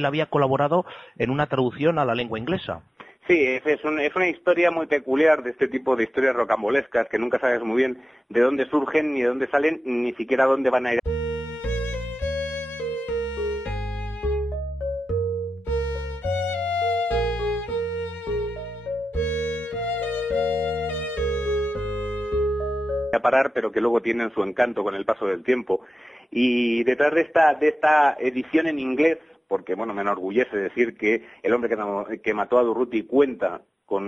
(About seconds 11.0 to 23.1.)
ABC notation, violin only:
X:1
M:7/8
L:1/8
Q:1/4=104
K:Ebdor
V:1 name="Violin"
B2 d c d2 c | B2 A2 z3 | z2 B2 g f2 | A2 B4 z |
d2 f e f2 e | d2 c2 z3 |]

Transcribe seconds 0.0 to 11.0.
había colaborado en una traducción a la lengua inglesa. Sí, es, una historia muy peculiar de este tipo de historias rocambolescas que nunca sabes muy bien de dónde surgen, ni de dónde salen, ni siquiera dónde van a ir